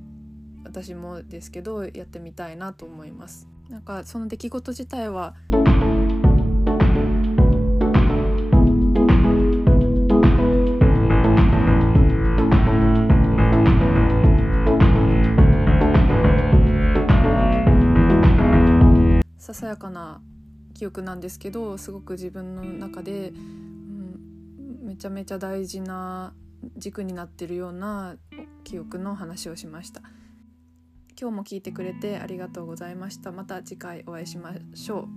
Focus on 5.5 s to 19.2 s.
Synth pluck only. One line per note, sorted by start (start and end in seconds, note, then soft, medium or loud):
5.53 5.68 A3 medium
5.53 5.68 C#4 medium
5.53 5.69 E4 medium
5.53 5.69 A4 medium
5.81 6.05 A3 medium
5.81 6.05 C#4 medium
5.81 6.05 E4 medium
5.81 6.05 A4 medium
6.24 6.48 A3 medium
6.24 6.48 D4 medium
6.24 6.48 F#4 medium
6.24 6.48 A4 medium
6.67 6.83 A3 medium
6.67 6.83 D4 medium
6.67 6.83 F#4 medium
6.67 6.83 A4 medium
6.95 7.19 A3 medium
6.95 7.19 D4 medium
6.95 7.19 F#4 medium
6.95 7.19 A4 medium
7.38 7.62 A3 medium
7.38 7.62 D4 medium
7.38 7.62 F#4 medium
7.38 7.62 B4 medium
7.81 7.97 A3 medium
7.81 7.97 D4 medium
7.81 7.97 F#4 medium
7.81 7.97 A4 loud
8.09 8.33 A3 medium
8.09 8.33 D4 medium
8.09 8.33 F#4 medium
8.09 8.33 A4 loud
8.52 8.76 G#3 medium
8.52 8.76 B3 medium
8.52 8.76 E4 medium
8.52 8.77 G#4 medium
8.95 9.11 G#3 medium
8.95 9.11 B3 medium
8.95 9.11 E4 medium
8.95 9.11 G#4 medium
9.24 9.48 G#3 medium
9.24 9.48 B3 medium
9.24 9.48 E4 medium
9.24 9.48 G#4 medium
9.67 9.90 G#3 medium
9.67 9.91 B3 medium
9.67 9.91 E4 medium
9.67 9.91 B4 medium
10.10 10.25 G#3 medium
10.10 10.26 B3 medium
10.10 10.26 E4 medium
10.10 10.26 G#4 loud
10.38 10.62 G#3 medium
10.38 10.62 B3 medium
10.38 10.62 E4 medium
10.38 10.62 B4 loud
10.81 11.05 A3 medium
10.81 11.05 C#4 medium
10.81 11.05 E4 medium
10.81 11.05 A4 medium
11.24 11.40 A3 medium
11.24 11.40 C#4 medium
11.24 11.40 E4 medium
11.24 11.40 A4 medium
11.52 11.76 A3 medium
11.52 11.76 C#4 medium
11.52 11.76 E4 medium
11.52 11.76 A4 medium
11.95 12.19 A3 medium
11.95 12.19 C#4 medium
11.95 12.19 E4 medium
11.95 12.19 A4 medium
12.38 12.54 A3 medium
12.38 12.54 C#4 medium
12.38 12.54 E4 medium
12.38 12.54 A4 loud
12.67 12.90 A3 medium
12.67 12.91 C#4 medium
12.67 12.91 E4 medium
12.67 12.91 A4 medium
13.09 13.33 A3 medium
13.09 13.33 C#4 medium
13.09 13.33 E4 medium
13.09 13.34 A4 medium
13.52 13.68 A3 medium
13.52 13.68 C#4 medium
13.52 13.68 E4 medium
13.52 13.68 A4 medium
13.80 14.04 A3 medium
13.80 14.05 C#4 medium
13.80 14.05 E4 medium
13.80 14.05 B4 medium
14.23 14.47 A3 medium
14.23 14.48 C#4 medium
14.23 14.48 E4 medium
14.23 14.48 A4 medium
14.66 14.82 A3 medium
14.66 14.82 C#4 medium
14.66 14.82 E4 medium
14.66 14.83 A4 loud
14.95 15.19 A3 medium
14.95 15.19 C#4 medium
14.95 15.19 E4 medium
14.95 15.19 A4 loud
15.38 15.62 A3 medium
15.38 15.62 D4 medium
15.38 15.62 F#4 medium
15.38 15.62 A4 medium
15.81 15.97 A3 medium
15.81 15.97 D4 medium
15.81 15.97 F#4 medium
15.81 15.97 A4 loud
16.09 16.33 A3 medium
16.09 16.33 D4 medium
16.09 16.33 F#4 medium
16.09 16.33 B4 medium
16.52 16.76 A3 medium
16.52 16.76 D4 medium
16.52 16.76 F#4 medium
16.52 16.76 A4 medium
16.95 17.11 A3 medium
16.95 17.11 D4 medium
16.95 17.11 F#4 medium
16.95 17.11 A4 medium
17.24 17.48 A3 medium
17.24 17.48 D4 medium
17.24 17.48 F#4 medium
17.24 17.48 A4 loud
17.66 17.90 G#3 medium
17.66 17.90 B3 medium
17.66 17.90 E4 medium
17.66 17.91 G#4 loud
18.09 18.25 G#3 medium
18.09 18.25 B3 medium
18.09 18.25 E4 medium
18.09 18.26 F#4 medium
18.38 18.62 G#3 medium
18.38 18.62 B3 medium
18.38 18.62 E4 medium
18.38 18.62 G#4 medium
18.81 19.05 G#3 medium
18.81 19.05 B3 medium
18.81 19.05 E4 medium
18.81 19.05 G#4 medium